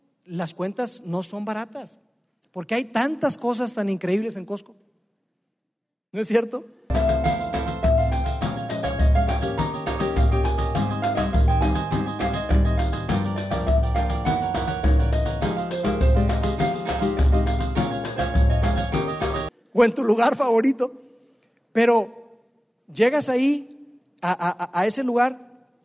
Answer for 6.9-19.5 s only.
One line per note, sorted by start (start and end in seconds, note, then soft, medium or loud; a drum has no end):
6.90 7.21 C3 medium
6.90 7.48 E3 medium
6.90 7.08 E4 soft
6.94 7.49 A3 medium
6.94 7.49 C4 medium
6.94 7.08 A4 soft
6.94 7.07 C5 medium
6.94 7.23 E5 medium
6.94 7.06 F5 soft
6.94 pandeiro medium
6.94 tamborim medium
7.07 7.23 A4 medium
7.07 7.23 C5 medium
7.07 7.22 F5 medium
7.07 pandeiro medium
7.07 shaker medium
7.07 surdo soft
7.24 7.80 F2 medium
7.24 7.38 E4 medium
7.24 7.38 A4 medium
7.24 7.38 C5 medium
7.24 7.82 F5 loud
7.24 7.38 F5 medium
7.24 pandeiro medium
7.24 shaker medium
7.24 surdo medium
7.39 7.52 A4 soft
7.39 7.53 C5 soft
7.39 7.53 F5 soft
7.39 pandeiro soft
7.39 shaker soft
7.52 7.78 E3 soft
7.52 7.78 A3 soft
7.52 7.78 C4 medium
7.52 7.67 E4 medium
7.52 7.66 A4 medium
7.52 7.65 C5 medium
7.52 7.65 F5 medium
7.52 pandeiro medium
7.52 tamborim medium
7.52 shaker medium
7.52 surdo soft
7.66 7.96 A4 medium
7.66 7.96 C5 medium
7.66 7.95 F5 medium
7.66 pandeiro soft
7.66 shaker medium
7.83 8.39 C3 medium
7.83 8.20 E3 soft
7.83 8.21 A3 soft
7.83 8.21 C4 medium
7.83 7.97 E5 loud
7.83 pandeiro medium
7.83 tamborim medium
7.83 shaker medium
7.83 surdo loud
7.97 8.10 A4 soft
7.97 8.10 C5 medium
7.97 8.10 F5 medium
7.97 8.11 F5 medium
7.97 pandeiro soft
7.97 shaker soft
8.10 8.70 G5 medium
8.10 muted cavaquinho stroke soft
8.10 pandeiro medium
8.10 shaker medium
8.24 8.40 A4 soft
8.24 8.39 C5 soft
8.24 8.39 F5 soft
8.24 pandeiro medium
8.24 shaker medium
8.24 surdo soft
8.41 8.97 A#2 medium
8.41 8.66 F3 medium
8.41 8.66 G#3 medium
8.41 8.66 C#4 medium
8.41 8.55 A#4 medium
8.41 8.55 C#5 medium
8.41 8.55 F5 medium
8.41 8.55 G#5 medium
8.41 pandeiro medium
8.41 tamborim medium
8.41 shaker medium
8.41 surdo medium
8.56 8.68 C#5 soft
8.56 8.68 F5 soft
8.56 8.68 G#5 soft
8.56 pandeiro soft
8.56 shaker soft
8.69 8.97 F3 medium
8.69 8.98 G#3 medium
8.69 8.98 C#4 medium
8.69 8.83 D#5 medium
8.69 muted cavaquinho stroke soft
8.69 pandeiro medium
8.83 8.98 C#5 medium
8.83 9.13 C#5 medium
8.83 9.13 F5 medium
8.83 9.12 G#5 medium
8.83 pandeiro medium
8.83 tamborim medium
8.83 shaker medium
8.83 surdo soft
8.99 9.55 F2 medium
8.99 9.14 D#5 medium
8.99 pandeiro medium
8.99 shaker medium
8.99 surdo loud
9.14 9.39 F3 medium
9.14 9.40 G#3 medium
9.14 9.40 C#4 medium
9.14 9.27 C#5 soft
9.14 9.27 F5 soft
9.14 9.28 F5 medium
9.14 9.28 G#5 soft
9.14 pandeiro soft
9.14 shaker soft
9.27 9.42 A#4 soft
9.27 9.42 C#5 soft
9.27 9.41 F5 medium
9.27 9.36 G5 medium
9.27 9.40 G#5 medium
9.27 pandeiro medium
9.27 tamborim medium
9.41 9.96 A#3 medium
9.41 9.97 C#4 medium
9.41 9.97 G4 medium
9.41 9.57 C#5 soft
9.41 9.56 F5 medium
9.41 9.56 G#5 medium
9.41 pandeiro medium
9.41 shaker medium
9.41 surdo soft
9.57 10.14 D#3 medium
9.57 9.71 D#4 medium
9.57 9.72 G4 medium
9.57 9.72 C#5 medium
9.57 9.72 D#5 medium
9.57 10.12 A#5 loud
9.57 pandeiro medium
9.57 shaker medium
9.57 surdo medium
9.73 9.85 G4 soft
9.73 9.86 C#5 soft
9.73 9.86 D#5 soft
9.73 pandeiro soft
9.73 shaker soft
9.86 10.00 D#4 medium
9.86 10.00 G4 medium
9.86 9.99 C#5 medium
9.86 9.98 D#5 medium
9.86 pandeiro medium
9.86 tamborim medium
9.86 shaker medium
9.86 surdo soft
9.99 10.25 A#3 medium
9.99 10.26 C#4 medium
9.99 10.26 G4 medium
9.99 10.30 G4 medium
9.99 10.29 C#5 medium
9.99 10.29 D#5 medium
9.99 pandeiro medium
9.99 shaker medium
10.16 10.72 A#2 medium
10.16 10.31 F5 loud
10.16 pandeiro medium
10.16 tamborim medium
10.16 shaker medium
10.16 surdo medium
10.31 10.73 A#3 medium
10.31 10.73 C#4 medium
10.31 10.73 G4 medium
10.31 10.43 G4 soft
10.31 10.44 C#5 soft
10.31 10.44 D#5 soft
10.31 10.45 G5 medium
10.31 pandeiro soft
10.31 shaker soft
10.44 11.02 G#5 medium
10.44 muted cavaquinho stroke soft
10.44 pandeiro medium
10.58 10.73 G4 soft
10.58 10.73 C#5 soft
10.58 10.73 D#5 soft
10.58 pandeiro medium
10.58 shaker medium
10.58 surdo soft
10.75 11.31 G#2 medium
10.75 11.14 G3 medium
10.75 11.14 C4 medium
10.75 11.15 D#4 medium
10.75 10.88 G4 medium
10.75 10.89 C5 medium
10.75 10.89 D#5 medium
10.75 10.88 G#5 medium
10.75 pandeiro medium
10.75 tamborim medium
10.75 shaker medium
10.75 surdo medium
10.90 11.02 C5 soft
10.90 11.02 D#5 soft
10.90 11.03 G#5 medium
10.90 pandeiro soft
10.90 shaker soft
11.02 11.15 F5 medium
11.02 muted cavaquinho stroke soft
11.02 pandeiro medium
11.15 11.57 G3 medium
11.15 11.57 C4 medium
11.15 11.57 D#4 medium
11.15 11.46 C5 medium
11.15 11.20 D#5 medium
11.15 11.46 D#5 medium
11.15 11.45 G#5 medium
11.15 pandeiro medium
11.15 tamborim medium
11.15 shaker medium
11.15 surdo soft
11.33 11.89 D#3 medium
11.33 11.38 F5 medium
11.33 pandeiro medium
11.33 shaker medium
11.33 surdo medium
11.48 11.60 C5 soft
11.48 11.61 D#5 soft
11.48 11.60 G5 medium
11.48 11.62 G#5 soft
11.48 pandeiro soft
11.48 shaker soft
11.61 11.79 G3 medium
11.61 11.80 C4 medium
11.61 11.80 D#4 medium
11.61 11.75 G4 soft
11.61 11.75 C5 medium
11.61 11.74 D#5 medium
11.61 12.22 G#5 loud
11.61 11.73 G#5 medium
11.61 pandeiro medium
11.61 tamborim medium
11.61 shaker medium
11.74 11.90 C5 medium
11.74 11.90 D#5 medium
11.74 11.89 G#5 medium
11.74 pandeiro medium
11.74 shaker medium
11.74 surdo soft
11.91 12.48 G#2 medium
11.91 12.09 G3 medium
11.91 12.09 C4 soft
11.91 12.10 D#4 medium
11.91 12.05 G4 medium
11.91 12.05 C5 medium
11.91 12.05 D#5 medium
11.91 12.05 G#5 medium
11.91 pandeiro medium
11.91 shaker medium
11.91 surdo medium
12.06 12.19 C5 soft
12.06 12.19 D#5 soft
12.06 12.20 G#5 soft
12.06 pandeiro soft
12.06 shaker soft
12.19 12.38 G3 medium
12.19 12.38 C4 medium
12.19 12.38 D#4 medium
12.19 12.33 G4 medium
12.19 12.34 C5 medium
12.19 12.33 D#5 medium
12.19 12.35 F5 medium
12.19 12.32 G#5 medium
12.19 pandeiro medium
12.19 tamborim medium
12.19 surdo soft
12.33 12.63 C5 medium
12.33 12.63 D#5 medium
12.33 12.49 D#5 medium
12.33 12.62 G#5 medium
12.33 pandeiro medium
12.33 shaker medium
12.49 13.06 D#3 medium
12.49 13.04 G3 medium
12.49 13.04 C4 medium
12.49 13.05 D#4 medium
12.49 12.64 D5 medium
12.49 pandeiro medium
12.49 tamborim medium
12.49 shaker medium
12.49 surdo loud
12.65 12.77 C5 soft
12.65 12.80 D#5 medium
12.65 12.77 D#5 soft
12.65 12.78 G#5 medium
12.65 pandeiro soft
12.65 shaker soft
12.77 13.39 F5 medium
12.77 muted cavaquinho stroke soft
12.77 pandeiro medium
12.77 shaker medium
12.92 13.07 C5 soft
12.92 13.07 D#5 soft
12.92 13.06 G#5 soft
12.92 pandeiro medium
12.92 shaker medium
12.92 surdo soft
13.08 13.64 G2 medium
13.08 13.36 F3 medium
13.08 13.36 A#3 medium
13.08 13.36 D4 medium
13.08 13.22 F4 medium
13.08 13.22 A#4 medium
13.08 13.22 D5 medium
13.08 13.23 G5 medium
13.08 pandeiro medium
13.08 tamborim medium
13.08 shaker medium
13.08 surdo medium
13.24 13.36 A#4 soft
13.24 13.36 D5 soft
13.24 13.37 G5 soft
13.24 pandeiro soft
13.24 shaker soft
13.36 13.67 D5 medium
13.36 muted cavaquinho stroke soft
13.36 pandeiro medium
13.50 13.91 F3 medium
13.50 13.91 A#3 medium
13.50 13.92 D4 medium
13.50 13.80 A#4 medium
13.50 13.80 D5 medium
13.50 13.79 G5 medium
13.50 pandeiro medium
13.50 tamborim medium
13.50 shaker medium
13.50 surdo soft
13.66 14.23 D3 medium
13.66 13.74 E5 medium
13.66 pandeiro medium
13.66 shaker medium
13.66 surdo medium
13.83 13.95 A#4 soft
13.83 13.96 D5 soft
13.83 13.96 G5 medium
13.83 pandeiro soft
13.83 shaker soft
13.94 14.23 F3 medium
13.94 14.23 A#3 medium
13.94 14.23 D4 medium
13.94 14.09 F4 medium
13.94 14.10 A#4 medium
13.94 14.09 D5 soft
13.94 14.22 F5 medium
13.94 14.08 G5 medium
13.94 pandeiro medium
13.94 tamborim medium
14.09 14.24 A#4 medium
14.09 14.24 D5 medium
14.09 14.24 G5 medium
14.09 pandeiro medium
14.09 shaker medium
14.09 surdo soft
14.25 14.81 F#2 medium
14.25 14.50 E3 medium
14.25 14.50 A#3 soft
14.25 14.50 D#4 medium
14.25 14.39 E4 medium
14.25 14.40 A#4 medium
14.25 14.40 C#5 medium
14.25 14.83 F#5 medium
14.25 14.40 F#5 medium
14.25 pandeiro medium
14.25 shaker medium
14.25 surdo medium
14.41 14.53 A#4 soft
14.41 14.54 C#5 soft
14.41 14.54 F#5 soft
14.41 pandeiro soft
14.41 shaker soft
14.54 14.79 E3 soft
14.54 14.79 A#3 medium
14.54 14.79 D#4 medium
14.54 14.68 E4 medium
14.54 14.68 A#4 medium
14.54 14.67 C#5 medium
14.54 14.66 F#5 medium
14.54 pandeiro medium
14.54 tamborim medium
14.54 surdo soft
14.67 14.97 A#4 medium
14.67 14.97 C#5 medium
14.67 14.96 F#5 medium
14.67 pandeiro medium
14.67 shaker medium
14.83 15.39 C#3 medium
14.83 15.38 E3 medium
14.83 15.38 A#3 medium
14.83 15.38 D#4 medium
14.83 14.99 C#5 medium
14.83 pandeiro medium
14.83 tamborim medium
14.83 shaker medium
14.83 surdo loud
14.99 15.11 A#4 soft
14.99 15.11 C#5 soft
14.99 15.12 D5 medium
14.99 15.11 F#5 soft
14.99 pandeiro soft
14.99 shaker soft
15.12 15.73 D#5 medium
15.12 muted cavaquinho stroke soft
15.12 pandeiro medium
15.25 15.41 A#4 soft
15.25 15.40 C#5 soft
15.25 15.40 F#5 soft
15.25 pandeiro medium
15.25 shaker medium
15.25 surdo soft
15.41 15.98 F3 medium
15.41 15.69 G#3 medium
15.41 15.55 D#4 medium
15.41 15.70 D#4 medium
15.41 15.70 G4 medium
15.41 15.55 G#4 medium
15.41 15.56 C5 medium
15.41 15.55 F5 medium
15.41 pandeiro medium
15.41 tamborim medium
15.41 shaker medium
15.41 surdo medium
15.57 15.69 G#4 soft
15.57 15.69 C5 soft
15.57 15.69 F5 medium
15.57 pandeiro soft
15.57 shaker soft
15.70 15.84 C5 medium
15.70 muted cavaquinho stroke soft
15.70 pandeiro medium
15.83 16.09 G#3 medium
15.83 16.10 D#4 medium
15.83 16.10 G4 medium
15.83 16.13 G#4 soft
15.83 15.99 A#4 medium
15.83 16.13 C5 medium
15.83 16.13 F5 medium
15.83 pandeiro medium
15.83 tamborim medium
15.83 shaker medium
15.83 surdo soft
16.01 16.56 C3 medium
16.01 16.15 C5 medium
16.01 pandeiro medium
16.01 shaker medium
16.01 surdo loud
16.15 16.40 G#3 medium
16.15 16.40 D#4 medium
16.15 16.40 G4 medium
16.15 16.27 G#4 soft
16.15 16.28 C5 soft
16.15 16.29 D5 medium
16.15 16.28 F5 soft
16.15 pandeiro soft
16.15 shaker soft
16.28 16.42 D#4 soft
16.28 16.42 G#4 soft
16.28 16.41 C5 medium
16.28 16.59 D#5 medium
16.28 16.40 F5 medium
16.28 pandeiro medium
16.28 tamborim medium
16.28 shaker medium
16.42 16.53 G#3 medium
16.42 16.54 D#4 medium
16.42 16.54 G4 medium
16.42 16.57 G#4 medium
16.42 16.57 C5 medium
16.42 16.56 F5 medium
16.42 pandeiro medium
16.42 shaker medium
16.42 surdo soft
16.58 17.14 F3 medium
16.58 16.98 G#3 medium
16.58 16.72 D#4 medium
16.58 16.98 D#4 medium
16.58 16.98 G4 medium
16.58 16.72 G#4 medium
16.58 16.72 C5 medium
16.58 16.71 F5 medium
16.58 17.20 F5 medium
16.58 pandeiro medium
16.58 shaker medium
16.58 surdo medium
16.73 16.85 G#4 soft
16.73 16.85 C5 soft
16.73 16.86 F5 soft
16.73 pandeiro soft
16.73 shaker soft
16.85 17.00 D#4 medium
16.85 17.00 G#4 medium
16.85 16.99 C5 medium
16.85 16.98 F5 medium
16.85 pandeiro medium
16.85 tamborim medium
16.85 shaker medium
16.85 surdo soft
16.99 17.26 G#3 medium
16.99 17.27 D#4 medium
16.99 17.27 G4 medium
16.99 17.30 G#4 medium
16.99 17.30 C5 medium
16.99 17.29 F5 medium
16.99 pandeiro medium
16.99 shaker medium
17.17 17.73 C3 medium
17.17 17.22 D5 medium
17.17 pandeiro medium
17.17 tamborim medium
17.17 shaker medium
17.17 surdo loud
17.32 17.71 G#3 medium
17.32 17.71 D#4 medium
17.32 17.72 G4 medium
17.32 17.45 G#4 soft
17.32 17.45 C5 soft
17.32 17.37 D#5 medium
17.32 17.45 F5 medium
17.32 pandeiro soft
17.32 shaker soft
17.45 18.06 F5 medium
17.45 muted cavaquinho stroke soft
17.45 pandeiro medium
17.45 shaker medium
17.45 surdo soft
17.59 17.74 G#4 soft
17.59 17.74 C5 soft
17.59 17.73 F5 soft
17.59 pandeiro medium
17.59 shaker medium
17.59 surdo soft
17.75 18.31 A#2 medium
17.75 18.03 G#3 medium
17.75 18.03 C#4 medium
17.75 18.04 F4 medium
17.75 17.89 A#4 medium
17.75 17.89 C#5 medium
17.75 17.90 F5 medium
17.75 17.89 G#5 medium
17.75 pandeiro medium
17.75 tamborim medium
17.75 shaker medium
17.75 surdo medium
17.90 18.03 C#5 soft
17.90 18.03 F5 soft
17.90 18.04 G#5 medium
17.90 pandeiro soft
17.90 shaker soft
18.04 18.16 C#5 medium
18.04 muted cavaquinho stroke soft
18.04 pandeiro medium
18.16 18.58 G#3 medium
18.16 18.58 C#4 medium
18.16 18.58 F4 medium
18.16 18.21 C5 medium
18.16 18.47 C#5 medium
18.16 18.47 F5 medium
18.16 18.47 G#5 medium
18.16 pandeiro medium
18.16 tamborim medium
18.16 shaker medium
18.16 surdo soft
18.34 18.90 F2 medium
18.34 18.49 C#5 medium
18.34 pandeiro medium
18.34 shaker medium
18.34 surdo loud
18.49 18.61 C#5 soft
18.49 18.62 D#5 medium
18.49 18.62 F5 soft
18.49 18.63 G#5 soft
18.49 pandeiro soft
18.49 shaker soft
18.62 18.82 G#3 medium
18.62 18.82 C#4 soft
18.62 18.82 F4 medium
18.62 18.76 A#4 soft
18.62 18.76 C#5 medium
18.62 18.92 F5 medium
18.62 18.76 F5 medium
18.62 18.74 G#5 medium
18.62 pandeiro medium
18.62 tamborim medium
18.76 18.91 C#5 medium
18.76 18.91 F5 medium
18.76 18.90 G#5 medium
18.76 pandeiro medium
18.76 shaker medium
18.76 surdo soft
18.92 19.48 D#3 medium
18.92 19.10 A#3 soft
18.92 19.10 C#4 medium
18.92 19.06 D#4 medium
18.92 19.06 G4 medium
18.92 19.10 G4 medium
18.92 19.06 C#5 medium
18.92 19.06 D#5 medium
18.92 19.47 G5 medium
18.92 pandeiro medium
18.92 shaker medium
18.92 surdo medium
19.07 19.20 G4 soft
19.07 19.20 C#5 soft
19.07 19.20 D#5 medium
19.07 pandeiro soft
19.07 shaker soft
19.20 19.38 A#3 medium
19.20 19.39 C#4 medium
19.20 19.34 D#4 medium
19.20 19.34 G4 medium
19.20 19.39 G4 medium
19.20 19.33 C#5 medium
19.20 19.32 D#5 medium
19.20 pandeiro medium
19.20 tamborim medium
19.20 surdo soft
19.33 19.49 G4 medium
19.33 19.49 C#5 medium
19.33 19.49 D#5 medium
19.33 pandeiro medium
19.33 shaker medium